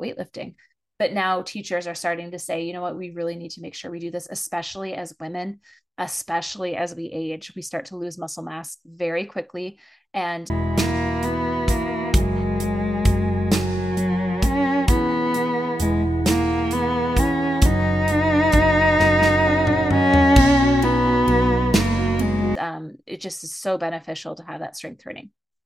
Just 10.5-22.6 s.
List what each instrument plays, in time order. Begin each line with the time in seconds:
Already playing: fingered electric bass E1, felt piano E3, cello G#3, tonewheel organ F#4 E5 B5
10.78 felt piano E3, cello A#3, snare, closed hi-hat
11.23 felt piano E3, cello B3, closed hi-hat
11.68 felt piano E3, cello A#3, kick, closed hi-hat
12.13 fingered electric bass F#1, felt piano F#3, cello G#3, tonewheel organ A#4 G#5, kick, closed hi-hat
12.60 felt piano F#3, closed hi-hat
13.05 fingered electric bass F#1, felt piano F#3, kick, closed hi-hat
13.47 cello G#3
13.52 cello F#3, felt piano F#3, snare, closed hi-hat
13.97 felt piano F#3, closed hi-hat
14.42 felt piano F#3, cello C#4, kick, closed hi-hat
14.88 fingered electric bass E1, felt piano E3, cello B3, tonewheel organ E4 G#4 F#5, kick, closed hi-hat
15.34 felt piano E3, closed hi-hat
15.80 fingered electric bass E1, felt piano E3, cello G#3, closed hi-hat
16.26 felt piano E3, cello A#3, snare, closed hi-hat
16.71 felt piano E3, cello B3, closed hi-hat
17.17 felt piano E3, cello C#4, kick, closed hi-hat
17.62 fingered electric bass F#1, felt piano F#3, tonewheel organ D#4 B4, cello D#4, kick, closed hi-hat
18.08 felt piano F#3, closed hi-hat
18.52 fingered electric bass F#1, kick, closed hi-hat
18.57 felt piano F#3
18.99 fingered electric bass F#1, felt piano F#3, tonewheel organ C#4 A#4 F#5, snare
19.22 snare
19.46 felt piano C#4 F#5
19.67 mid tom
19.91 felt piano F#3 D#5, cello C#4, mid tom
20.14 floor tom
20.36 fingered electric bass B1, felt piano B2, kick, crash
20.61 felt piano F#4
20.82 cello B3, felt piano D#4, ride
21.06 felt piano F#4
21.27 fingered electric bass B1, felt piano F#3, ride
21.51 felt piano F#4
21.73 fingered electric bass F#1, cello A#3, snare, ride
21.97 felt piano F#4
22.19 cello G#3, felt piano B3, ride
22.43 felt piano F#4